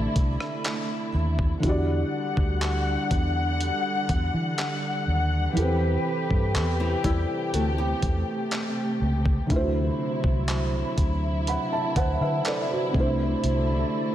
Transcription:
Already playing: felt piano C3 C4 E4 A4 D5, string section D3 A3 E4
0.16 fingered electric bass C2, kick, closed hi-hat
0.40 cross-stick
0.64 clap, closed hi-hat
1.14 fingered electric bass D#2
1.39 kick
1.60 fingered electric bass E2, felt piano D3 E4, string section D3 G3 F#5, kick, closed hi-hat
1.64 felt piano F#4 G4
1.69 felt piano D5
2.37 fingered electric bass D2, kick
2.62 clap, closed hi-hat
3.11 fingered electric bass E2, kick, closed hi-hat
3.61 closed hi-hat
4.09 fingered electric bass E2, kick, closed hi-hat
4.34 fingered electric bass E3
4.58 clap, closed hi-hat
5.08 fingered electric bass D#2
5.53 fingered electric bass E2, string section C3 G4 B4, felt piano E3 E4 G4, closed hi-hat
5.59 felt piano C4 A4 B4
6.31 fingered electric bass G2, kick
6.55 fingered electric bass E2, clap, closed hi-hat
6.80 nylon-string guitar E3 C4
7.04 fingered electric bass E2, nylon-string guitar G3 E4, kick, closed hi-hat
7.53 fingered electric bass D2, string section A3, nylon-string guitar A3 F#4, closed hi-hat
7.78 nylon-string guitar B3 G4
8.02 fingered electric bass E2, kick, closed hi-hat
8.51 clap, closed hi-hat
9.01 fingered electric bass C#2
9.26 kick
9.47 fingered electric bass D2, felt piano D3 A3, string section F#3, kick, closed hi-hat
9.51 string section E4, felt piano E4 F4
9.56 felt piano C5
9.60 felt piano F#4
10.24 fingered electric bass C2, kick
10.48 clap, closed hi-hat
10.98 fingered electric bass D2, kick, closed hi-hat
11.47 felt piano F#5 B5, closed hi-hat
11.72 felt piano E5 A5
11.96 fingered electric bass D2, felt piano C5 F#5, kick, closed hi-hat
12.21 fingered electric bass D3, felt piano B4 E5
12.45 felt piano A4 D5, clap, closed hi-hat
12.71 felt piano F#4 C5
12.91 fingered electric bass C2, felt piano C3 A3, string section D3 A3, kick
12.95 felt piano D4 E4
13.00 felt piano C5
13.44 fingered electric bass C2, closed hi-hat

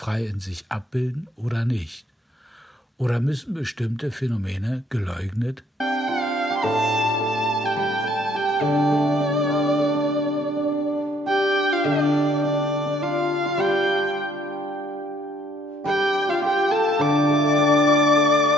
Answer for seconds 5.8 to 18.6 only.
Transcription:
Already playing: hammered dulcimer C4 D4 F4 G4, erhu G5
6.08 hammered dulcimer F4, erhu F5
6.50 hammered dulcimer G4
6.57 erhu C6
6.63 guzheng A2, hammered dulcimer A4, erhu A5
7.21 hammered dulcimer A4, erhu A5
7.63 hammered dulcimer G4, erhu G5
7.76 guzheng G3, hammered dulcimer G4, erhu G5
8.04 hammered dulcimer A4, erhu A5
8.35 hammered dulcimer G4, erhu G5
8.61 guzheng D3, hammered dulcimer D4, erhu D5
8.71 hammered dulcimer D4
8.78 hammered dulcimer D4
8.83 hammered dulcimer D4
8.91 guzheng A3, hammered dulcimer D4
9.00 hammered dulcimer D4
9.05 hammered dulcimer D4
9.14 hammered dulcimer D4
9.20 hammered dulcimer D4, guzheng D4
9.30 hammered dulcimer D4
9.37 hammered dulcimer D4
9.44 hammered dulcimer D4
9.49 hammered dulcimer D4, guzheng F4
9.59 hammered dulcimer D4
9.66 hammered dulcimer D4
9.72 hammered dulcimer D4
9.79 hammered dulcimer D4, guzheng A4
9.89 hammered dulcimer D4
9.95 hammered dulcimer D4
10.03 hammered dulcimer D4
10.10 hammered dulcimer D4
10.19 hammered dulcimer D4
10.26 hammered dulcimer D4
10.34 hammered dulcimer D4
10.42 hammered dulcimer D4
10.49 hammered dulcimer D4
10.56 hammered dulcimer D4
10.64 hammered dulcimer D4
10.72 hammered dulcimer D4
11.26 hammered dulcimer G4, xiao G4, erhu G5
11.72 xiao F4, erhu F5
11.85 guzheng D3, hammered dulcimer D4, xiao D4, erhu D5
12.44 hammered dulcimer D4, xiao D4, erhu D5
12.86 hammered dulcimer D4, xiao D4
13.02 xiao F4, hammered dulcimer F4, erhu F5
13.46 hammered dulcimer F4
13.58 guzheng G3, hammered dulcimer G4, xiao G4, erhu G5
15.84 guzheng G3, hammered dulcimer G4, xiao A4, erhu G5
15.90 xiao G4
16.29 xiao F4, hammered dulcimer F4, erhu F5
16.42 hammered dulcimer G4, xiao A4, erhu G5
16.48 xiao G4
16.71 hammered dulcimer A4, xiao A4, erhu A5
16.92 hammered dulcimer F5
16.99 guzheng D3, hammered dulcimer D5, xiao D5, erhu D6
17.29 guzheng A3
17.58 guzheng D4
17.87 guzheng F4
18.16 guzheng A4

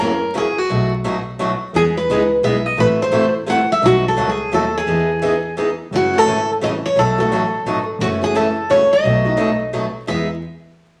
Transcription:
Already playing: double bass F#2, steel-string acoustic guitar A#4
0.00 steel-string acoustic guitar C#3 E3 A#3 C#4 F#4
0.34 steel-string acoustic guitar C#3 E3 A#3 C#4 F#4 G#4
0.58 steel-string acoustic guitar F#4
0.69 double bass B1, steel-string acoustic guitar B2 F#3 A3 D#4 F#4
1.04 steel-string acoustic guitar B2 F#3 A3 D#4 F#4
1.39 steel-string acoustic guitar B2 F#3 A3 D#4 F#4
1.73 double bass E2, steel-string acoustic guitar E3 G#3 B3 D#4 G#4
1.97 steel-string acoustic guitar B4
2.08 double bass C#2, steel-string acoustic guitar E3 G#3 B3 D#4 G#4
2.42 double bass B1, steel-string acoustic guitar E3 G#3 B3 D#4 G#4 E5
2.66 steel-string acoustic guitar D#5
2.77 double bass A1, steel-string acoustic guitar C3 E3 A3 E4 F#4 B4
3.02 steel-string acoustic guitar C5
3.11 steel-string acoustic guitar C3 E3 A3 E4 F#4
3.46 steel-string acoustic guitar C3 E3 A3 E4 F#4 F#5
3.72 steel-string acoustic guitar E5
3.82 double bass B1, steel-string acoustic guitar B2 F#3 A3 D#4 F#4
4.08 steel-string acoustic guitar A4
4.16 double bass C#2, steel-string acoustic guitar B2 F#3 A3 D#4 F#4
4.30 steel-string acoustic guitar G#4
4.52 double bass D#2, steel-string acoustic guitar B2 F#3 A3 D#4 F#4 A4
4.77 steel-string acoustic guitar G#4
4.86 double bass E2, steel-string acoustic guitar E3 B3 D#4 G#4
5.22 steel-string acoustic guitar E3 B3 D#4 G#4
5.57 steel-string acoustic guitar E3 B3 D#4 G#4
5.91 double bass F#1, steel-string acoustic guitar C#3 E3 A3 C#4 F#4
5.96 steel-string acoustic guitar F#4
6.14 steel-string acoustic guitar A3 C#4 F#4
6.18 steel-string acoustic guitar A4
6.26 double bass G#1, steel-string acoustic guitar C#3 E3 A3 C#4 F#4
6.60 double bass A1, steel-string acoustic guitar C#3 E3 A3 C#4 F#4 D#5
6.86 steel-string acoustic guitar C#5
6.96 double bass B1, steel-string acoustic guitar B2 F#3 A3 D#4 F#4 A4
7.18 steel-string acoustic guitar A3 D#4 F#4 A4
7.30 double bass A1, steel-string acoustic guitar B2 F#3 A3 D#4 F#4
7.64 double bass G#1, steel-string acoustic guitar B2 F#3 A3 D#4 F#4
7.99 double bass F#1, steel-string acoustic guitar C#3 E3 A3 C#4 F#4
8.22 steel-string acoustic guitar A3 C#4 F#4 G#4
8.35 steel-string acoustic guitar C#3 E3 A3 C#4 F#4 A4
8.70 steel-string acoustic guitar C#3 E3 A3 C#4 F#4 C#5
8.93 steel-string acoustic guitar D#5
9.03 double bass B1, steel-string acoustic guitar B2 F#3 A3 D#4 F#4
9.25 steel-string acoustic guitar A3 D#4 F#4
9.37 steel-string acoustic guitar B2 F#3 A3 D#4 F#4
9.73 steel-string acoustic guitar B2 F#3 A3 D#4 F#4
10.07 double bass E2, steel-string acoustic guitar E3 G#3 B3 D#4 G#4 E5

